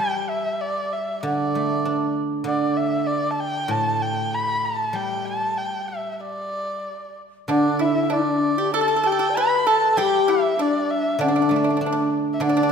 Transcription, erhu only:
0.00 0.22 G5 medium
0.22 0.31 G5 soft
0.29 0.62 E5 medium
0.61 0.94 D5 medium
0.92 1.24 E5 medium
1.24 2.12 D5 medium
2.47 2.78 D5 medium
2.76 3.08 E5 medium
3.07 3.32 D5 medium
3.30 3.41 A5 medium
3.40 3.72 G5 medium
3.71 4.03 A5 medium
4.02 4.36 G5 medium
4.34 4.67 B5 medium
4.65 4.97 A5 medium
4.95 5.27 G5 medium
5.25 5.59 A5 medium
5.58 5.89 G5 medium
5.88 6.12 E5 medium
6.12 6.22 E5 soft
6.21 7.18 D5 medium
7.50 7.82 D5 medium
7.81 8.14 E5 medium
8.13 8.74 D5 medium
8.75 9.08 A5 medium
9.07 9.38 G5 medium
9.36 9.68 B5 loud
9.67 9.99 A5 medium
9.97 10.31 G5 medium
10.30 10.62 E5 medium
10.61 10.92 D5 medium
10.90 11.22 E5 medium
11.20 12.11 D5 medium
12.33 12.43 E5 medium
12.41 12.72 D5 medium

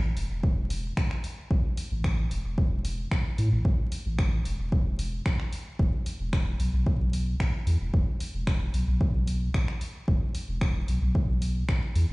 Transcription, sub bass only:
0.00 0.12 A1 loud
0.17 0.27 E1 medium
0.30 0.92 E1 loud
1.51 1.61 A1 loud
1.91 2.26 A1 loud
2.31 2.42 E1 medium
2.45 3.07 E1 loud
3.38 3.49 A2 loud
3.52 3.62 A1 loud
3.65 3.76 A1 loud
4.06 4.41 A1 loud
4.45 4.56 E1 medium
4.59 5.21 E1 loud
5.79 5.90 E1 loud
6.20 6.55 E1 loud
6.60 6.70 B1 medium
6.74 7.35 B1 loud
7.67 7.77 E2 loud
7.81 7.91 E1 loud
7.94 8.04 E1 loud
8.34 8.69 E1 loud
8.74 8.85 B1 medium
8.88 9.50 B1 loud
10.08 10.19 E1 loud
10.49 10.83 E1 loud
10.88 10.99 B1 medium
11.02 11.64 B1 loud
11.95 12.06 E2 loud
12.09 12.13 E1 loud

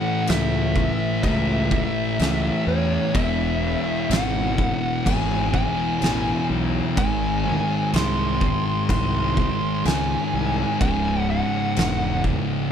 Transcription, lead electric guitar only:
0.00 0.25 F#5 loud
0.29 1.23 E5 loud
1.24 2.63 E5 loud
2.68 3.15 C#5 medium
3.15 4.14 E5 loud
4.12 5.07 F#5 loud
5.07 5.51 G#5 loud
5.55 6.46 G#5 medium
6.98 7.90 G#5 loud
7.95 8.90 C6 loud
8.91 9.89 C6 loud
9.86 10.80 G#5 loud
10.81 11.30 G#5 loud
11.30 12.21 F#5 medium

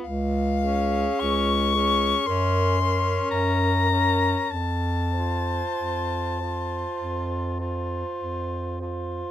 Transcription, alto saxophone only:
0.62 1.72 G#4 medium
1.75 2.25 G#4 medium
2.26 2.77 A#4 medium
2.78 3.86 A#4 medium
3.89 4.49 A#4 medium
5.13 6.36 C5 medium
6.40 7.56 C5 medium
7.60 8.77 C5 medium
8.80 9.31 C5 medium

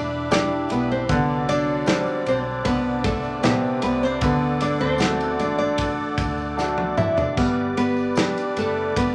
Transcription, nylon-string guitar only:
0.00 0.29 D4 medium
0.00 0.30 D5 medium
0.32 0.68 D4 medium
0.32 0.68 D5 loud
0.71 0.89 B3 medium
0.71 0.91 B4 medium
0.91 1.09 C4 medium
0.91 1.11 C5 medium
1.11 1.47 B3 medium
1.11 1.49 B4 loud
1.49 2.23 D4 medium
1.49 2.23 D5 loud
2.28 2.39 C4 medium
2.28 2.38 C5 medium
2.65 3.02 B3 medium
2.65 3.01 B4 loud
3.04 3.41 A3 medium
3.04 3.41 A4 medium
3.43 3.80 B3 medium
3.43 3.80 B4 medium
3.83 4.01 B3 medium
3.83 4.03 B4 medium
4.03 4.21 C4 medium
4.03 4.23 C5 medium
4.23 4.59 B3 medium
4.23 4.59 B4 loud
4.62 4.80 D4 medium
4.62 4.80 D5 medium
4.81 5.35 C4 medium
4.81 5.40 C5 medium
5.40 5.58 D4 medium
5.40 5.57 D5 medium
5.58 6.74 D4 medium
5.58 6.73 D5 medium
6.98 7.16 E4 medium
6.98 7.17 E5 medium
7.17 7.36 D4 medium
7.17 7.37 D5 medium
7.37 7.74 B3 medium
7.37 7.76 B4 loud
7.77 8.53 B3 medium
7.77 8.59 B4 medium
8.58 8.94 A3 medium
8.58 8.94 A4 medium
8.97 9.14 B3 medium
8.97 9.14 B4 medium

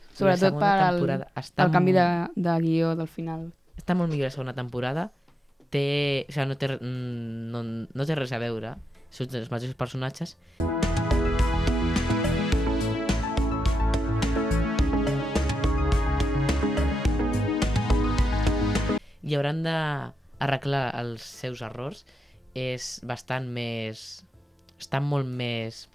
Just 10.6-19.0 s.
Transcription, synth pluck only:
10.60 10.93 B3 medium
10.60 10.93 E4 medium
10.60 10.93 G#4 loud
11.11 11.53 B3 medium
11.11 11.53 E4 medium
11.11 11.53 G#4 medium
11.67 11.99 B3 medium
11.67 11.99 E4 medium
11.67 11.99 G#4 loud
12.09 12.41 B3 medium
12.09 12.41 E4 medium
12.09 12.41 B4 medium
12.52 12.63 C#4 medium
12.52 12.63 E4 medium
12.52 12.63 A4 medium
12.66 13.19 C#4 medium
12.66 13.19 E4 medium
12.66 13.19 A4 loud
13.37 13.79 C#4 medium
13.37 13.79 E4 medium
13.37 13.79 A4 loud
13.94 14.25 C#4 medium
13.94 14.25 E4 medium
13.94 14.25 A4 loud
14.36 14.68 C#4 medium
14.36 14.68 E4 medium
14.36 14.68 A4 loud
14.79 14.89 C#4 medium
14.79 14.89 D#4 medium
14.79 14.89 G#4 loud
14.93 15.46 C#4 medium
14.93 15.46 D#4 medium
14.93 15.46 G#4 loud
15.64 16.06 C#4 medium
15.64 16.06 D#4 medium
15.64 16.06 G#4 loud
16.20 16.52 C#4 medium
16.20 16.52 D#4 medium
16.20 16.52 G#4 loud
16.63 16.94 C#4 medium
16.63 16.94 D#4 medium
16.63 16.94 G#4 medium
17.05 17.16 B3 medium
17.05 17.16 D#4 medium
17.05 17.16 G#4 loud
17.19 17.72 B3 medium
17.19 17.72 D#4 medium
17.19 17.72 G#4 loud
17.90 18.32 B3 medium
17.90 18.32 D#4 medium
17.90 18.32 G#4 loud
18.46 18.78 B3 medium
18.46 18.78 D#4 medium
18.46 18.78 G#4 loud
18.89 18.98 B3 medium
18.89 18.98 D#4 medium
18.89 18.98 G#4 loud

